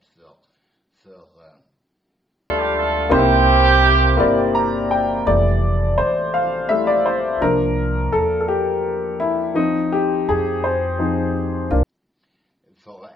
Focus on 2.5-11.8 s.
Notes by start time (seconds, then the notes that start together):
Already playing: D2 G2 A3 D4 F4 G4 A4 B4
2.59 G4
2.78 A4
3.09 C2 C3 A#3 C4 D#4 G4 C5
3.14 E4 G4
4.17 G1 A#3 C4 E4 G4 D5
4.55 A#5
4.91 G5
5.26 F1 E3 G3 A3 D5
5.98 A1 C5
6.34 F5
6.69 G3 A3 E4 E5
6.87 D5
7.06 C5
7.41 C2 F3 A#3 D4 A#4
8.12 E2 A4
8.40 A4
8.48 G4
9.20 E4
9.54 C#2 F3 C4 D#4
9.92 G4
10.28 F2 G#4
10.64 C5
10.99 F3 C4 D#4
11.71 C2 A#3 D4 F4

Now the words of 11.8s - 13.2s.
för